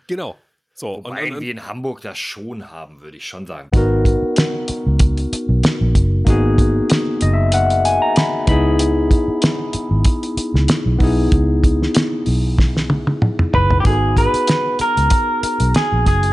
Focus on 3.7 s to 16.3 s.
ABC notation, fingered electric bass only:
X:1
M:4/4
L:1/16
Q:"Swing 16ths" 1/4=95
K:G#m
V:1 name="Fingered electric bass" clef=bass
G,,,3 z4 C,,3 z B,,, z A,,, F,,,2 | G,,,4 z2 F,,,4- F,,, z3 C,,2- | C,,3 z4 G,,, z3 C,, z B,,, B,,,2 | C,,4 z2 B,,,4- B,,, z3 F,,,2 |
G,,,3 z4 C,, z3 B,,, z A,,, F,,,2 |]